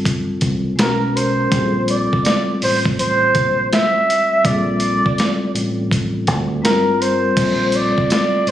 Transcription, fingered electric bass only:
0.00 0.34 G1 medium
0.42 0.75 C2 medium
0.79 1.44 B1 medium
1.52 2.06 A#1 loud
2.62 3.27 A1 medium
3.35 3.68 A#1 medium
4.45 4.99 A#1 loud
5.55 6.28 A1 medium
6.28 6.60 D2 medium
6.64 7.29 G1 medium
7.37 7.91 A#1 medium
8.47 8.51 A1 medium

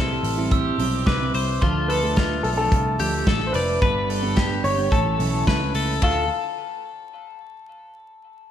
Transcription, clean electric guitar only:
0.00 0.52 A4 medium
0.52 1.04 G4 medium
1.07 1.34 B4 medium
1.35 1.62 C5 medium
1.62 1.90 F4 medium
1.90 2.17 A4 medium
2.17 2.95 F4 medium
3.00 3.27 G4 medium
3.28 3.55 A4 medium
3.55 3.82 D5 medium
3.82 4.10 B4 medium
4.10 4.37 A4 medium
4.37 4.89 G4 medium
4.92 5.44 A4 medium
5.48 5.75 B4 medium
5.75 6.02 A4 medium
6.04 6.29 A4 medium

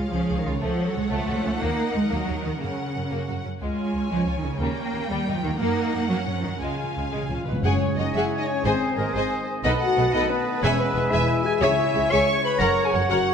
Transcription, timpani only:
6.60 6.68 C#3 soft
6.69 6.75 C#3 soft
6.76 6.82 C#3 soft
6.84 6.90 C#3 soft
6.91 6.98 C#3 soft
6.99 7.06 C#3 soft
7.07 7.14 C#3 soft
7.15 7.21 C#3 soft
7.23 7.28 C#3 soft
7.29 7.36 C#3 medium
7.38 7.44 C#3 medium
7.45 7.51 C#3 medium
7.52 7.61 C#3 medium
7.63 8.11 F#2 medium
11.62 12.08 C#3 medium

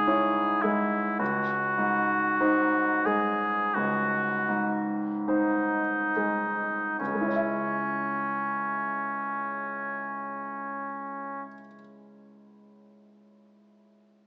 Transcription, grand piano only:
0.00 1.15 C#2 soft
0.00 0.40 G#2 soft
0.00 0.64 G#3 soft
0.07 0.59 E4 soft
0.07 0.59 C#5 soft
0.64 1.20 G#3 soft
1.19 3.71 C#2 soft
1.78 2.79 G#2 soft
2.40 3.02 D#4 soft
2.40 3.02 C5 soft
3.06 4.18 G#3 soft
3.76 6.95 C#2 soft
4.49 5.79 G#2 soft
5.28 6.11 D#4 soft
5.28 6.12 C5 soft
6.17 6.99 G#3 soft
7.00 11.46 C#2 soft
7.07 11.52 C#3 soft
7.14 11.59 G#3 soft
7.21 11.66 E4 soft
7.28 11.73 C#5 soft
7.36 11.81 E5 soft

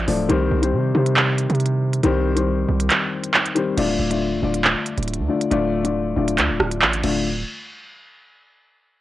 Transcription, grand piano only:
0.00 0.08 F3 loud
0.00 0.08 A3 medium
0.00 0.08 D4 loud
0.00 0.09 A4 loud
0.00 0.09 D5 loud
0.08 0.25 F3 medium
0.08 0.26 A3 medium
0.08 0.26 D4 medium
0.08 0.26 A4 medium
0.08 0.26 D5 loud
0.29 0.56 D#3 loud
0.29 0.56 G3 loud
0.29 0.56 C4 loud
0.29 0.56 G4 medium
0.29 0.56 C5 loud
0.62 0.88 D#3 medium
0.62 0.88 G3 medium
0.62 0.89 C4 medium
0.62 0.89 G4 medium
0.62 0.89 C5 loud
0.95 1.65 D#3 medium
0.95 1.65 G3 medium
0.95 1.66 C4 medium
0.95 1.66 G4 medium
0.95 1.66 C5 medium
2.04 2.30 D#3 loud
2.04 2.30 G3 loud
2.04 2.30 C4 loud
2.04 2.31 G4 loud
2.04 2.31 C5 loud
2.36 3.06 D#3 medium
2.36 3.06 G3 medium
2.36 3.06 C4 medium
2.36 3.07 G4 medium
2.36 3.07 C5 medium
3.55 3.73 D#3 medium
3.55 3.73 G3 medium
3.55 3.73 C4 medium
3.55 3.74 G4 medium
3.55 3.74 C5 loud
3.77 4.04 D3 loud
3.77 4.04 A3 loud
3.77 4.04 F4 loud
3.77 4.04 D5 loud
4.10 4.36 D3 medium
4.10 4.37 A3 medium
4.10 4.37 F4 medium
4.10 4.37 D5 medium
4.42 5.13 D3 medium
4.42 5.13 A3 medium
4.42 5.13 F4 medium
4.42 5.13 D5 loud
5.28 5.47 D3 medium
5.28 5.47 A3 medium
5.28 5.47 F4 medium
5.28 5.47 D5 medium
5.51 5.78 D3 loud
5.51 5.78 A3 loud
5.51 5.78 F4 loud
5.51 5.78 D5 loud
5.84 6.10 D3 medium
5.84 6.10 A3 medium
5.84 6.11 F4 medium
5.84 6.11 D5 medium
6.16 6.87 D3 medium
6.16 6.87 A3 medium
6.16 6.87 F4 medium
6.16 6.87 D5 loud
7.04 7.24 D3 medium
7.04 7.24 A3 medium
7.04 7.24 F4 medium
7.04 7.24 D5 loud

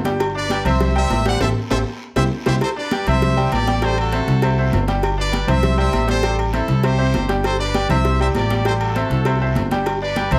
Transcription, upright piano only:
0.05 0.29 G3 medium
0.05 0.30 G4 loud
0.05 0.30 G5 loud
0.35 0.47 D4 medium
0.35 0.47 D5 medium
0.50 0.62 G3 medium
0.50 0.63 G4 medium
0.50 0.63 G5 medium
0.65 0.90 C4 medium
0.65 0.90 C5 medium
0.65 0.90 E5 medium
0.95 1.20 G3 medium
0.95 1.20 G4 loud
0.95 1.20 G5 loud
1.25 1.38 G3 loud
1.25 1.38 G4 loud
1.25 1.38 G5 medium
1.40 1.50 G4 loud
1.40 1.50 A4 loud
1.40 1.50 C5 medium
1.71 1.80 G4 loud
1.71 1.80 A4 medium
1.71 1.80 C5 loud
2.16 2.26 E4 loud
2.16 2.26 G4 medium
2.16 2.26 C5 loud
2.46 2.56 E4 loud
2.46 2.56 G4 loud
2.46 2.56 C5 loud
2.76 2.89 D4 medium
2.76 2.89 D5 medium
2.92 3.04 G3 medium
2.92 3.04 G4 medium
2.92 3.04 G5 medium
3.07 3.32 C4 medium
3.07 3.32 C5 medium
3.07 3.32 E5 medium
3.36 3.61 G3 medium
3.36 3.62 G4 loud
3.36 3.62 G5 loud
3.67 3.79 G3 loud
3.67 3.79 G4 medium
3.67 3.80 G5 loud
3.83 4.07 G3 medium
3.83 4.07 G4 medium
3.83 4.07 G5 medium
4.12 4.37 C4 medium
4.12 4.37 C5 medium
4.12 4.37 E5 medium
4.43 4.55 C4 medium
4.43 4.55 C5 medium
4.43 4.55 E5 medium
4.58 4.83 C4 medium
4.58 4.83 C5 medium
4.58 4.83 E5 medium
4.88 5.13 G3 medium
4.88 5.13 G4 loud
4.88 5.13 G5 medium
5.18 5.30 D4 medium
5.18 5.30 D5 medium
5.32 5.45 G3 medium
5.32 5.45 G4 medium
5.32 5.45 G5 medium
5.47 5.72 C4 medium
5.47 5.73 C5 medium
5.47 5.73 E5 medium
5.77 6.02 G3 loud
5.77 6.03 G4 loud
5.77 6.03 G5 medium
6.07 6.20 G3 medium
6.07 6.20 G4 loud
6.07 6.20 G5 medium
6.23 6.48 G3 medium
6.23 6.48 G4 medium
6.23 6.48 G5 medium
6.53 6.78 C4 medium
6.53 6.78 C5 medium
6.53 6.78 E5 medium
6.83 6.96 C4 medium
6.83 6.96 C5 medium
6.83 6.96 E5 medium
6.98 7.23 C4 medium
6.98 7.23 C5 medium
6.98 7.24 E5 medium
7.28 7.53 G3 medium
7.28 7.54 G4 loud
7.28 7.54 G5 medium
7.59 7.72 D4 medium
7.59 7.72 D5 medium
7.74 7.87 G3 medium
7.74 7.87 G4 medium
7.74 7.87 G5 medium
7.90 8.15 C4 medium
7.90 8.15 C5 medium
7.90 8.15 E5 medium
8.20 8.45 G3 medium
8.20 8.45 G4 loud
8.20 8.45 G5 medium
8.50 8.63 G3 medium
8.50 8.63 G4 medium
8.50 8.63 G5 medium
8.66 8.90 G3 medium
8.66 8.90 G4 medium
8.66 8.90 G5 medium
8.95 9.20 C4 medium
8.95 9.20 C5 medium
8.95 9.21 E5 medium
9.26 9.38 C4 medium
9.26 9.38 C5 medium
9.26 9.38 E5 medium
9.41 9.66 C4 medium
9.41 9.66 C5 medium
9.41 9.66 E5 medium
9.71 9.96 G3 medium
9.71 9.96 G4 loud
9.71 9.96 G5 medium
10.02 10.14 D4 medium
10.02 10.14 D5 medium
10.16 10.28 G3 medium
10.16 10.29 G4 medium
10.16 10.29 G5 medium
10.32 10.39 C4 medium
10.32 10.39 C5 medium
10.32 10.39 E5 medium

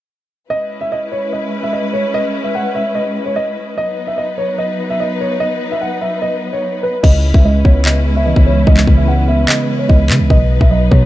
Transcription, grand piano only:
0.50 0.79 D#5 loud
0.81 0.89 E5 medium
0.92 1.08 D#5 medium
1.12 1.27 C#5 medium
1.33 1.61 D#5 medium
1.63 1.71 E5 medium
1.73 1.89 D#5 medium
1.93 2.09 C#5 medium
2.14 2.43 D#5 loud
2.44 2.52 E5 medium
2.55 2.71 F#5 medium
2.75 2.91 E5 medium
2.95 3.24 D#5 medium
3.26 3.34 C#5 medium
3.36 3.75 D#5 medium
3.78 4.06 D#5 loud
4.07 4.15 E5 medium
4.18 4.34 D#5 medium
4.38 4.54 C#5 medium
4.58 4.87 D#5 medium
4.90 4.98 E5 medium
5.00 5.16 D#5 medium
5.21 5.36 C#5 medium
5.40 5.69 D#5 loud
5.71 5.79 E5 medium
5.81 5.97 F#5 medium
6.01 6.17 E5 medium
6.22 6.51 D#5 medium
6.53 6.82 C#5 medium
6.83 6.99 B4 medium
7.03 7.32 D#5 loud
7.34 7.42 E5 medium
7.45 7.61 D#5 medium
7.65 7.80 C#5 medium
7.86 8.14 D#5 medium
8.16 8.24 E5 medium
8.26 8.42 D#5 medium
8.46 8.62 C#5 medium
8.67 8.96 D#5 loud
8.97 9.05 E5 medium
9.08 9.24 F#5 medium
9.28 9.44 E5 medium
9.48 9.77 D#5 medium
9.79 9.87 C#5 medium
9.89 10.28 D#5 medium
10.31 10.59 D#5 loud
10.60 10.68 E5 medium
10.71 10.87 D#5 medium
10.91 11.05 C#5 medium

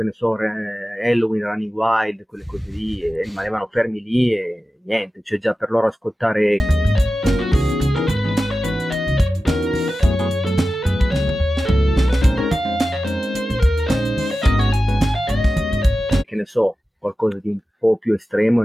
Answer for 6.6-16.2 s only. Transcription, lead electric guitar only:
6.60 6.98 D#5 medium
6.95 7.24 C#5 medium
7.24 7.40 A#4 medium
7.39 7.51 F#4 medium
7.53 7.96 G#4 loud
7.95 8.07 A#4 medium
8.07 8.50 B4 medium
8.51 8.63 C#5 medium
8.63 8.92 B4 medium
8.90 9.19 D#5 medium
9.17 9.25 C#5 medium
9.46 9.89 A#4 medium
9.89 10.00 B4 medium
10.01 10.45 C#5 medium
10.45 10.83 A4 medium
10.84 11.10 B4 medium
11.10 11.69 C#5 medium
11.65 12.06 A4 medium
12.09 12.22 B4 medium
12.22 12.37 C5 medium
12.37 12.51 A#4 medium
12.51 12.96 F5 medium
12.92 13.04 C#5 medium
13.04 13.57 C5 medium
13.60 13.87 A#4 medium
13.87 14.31 C5 medium
14.31 14.42 C#5 medium
14.42 14.59 D#5 medium
14.59 14.73 C#5 medium
14.73 15.15 G#5 medium
15.15 15.29 F5 medium
15.27 15.82 D#5 medium
15.83 16.09 C#5 medium
16.10 16.24 C#5 medium

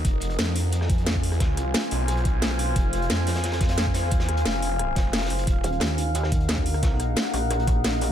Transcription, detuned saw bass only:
0.05 0.20 F1 medium
0.22 0.37 F1 loud
0.39 1.36 F2 medium
1.36 1.73 D#2 medium
1.91 2.75 B1 loud
2.76 2.92 F1 loud
2.93 3.09 F1 loud
3.10 4.04 F2 medium
4.04 4.31 E2 medium
4.31 4.44 D#2 medium
4.45 4.95 F1 loud
4.96 5.29 F1 loud
5.30 5.46 F#1 loud
5.47 5.63 D#1 medium

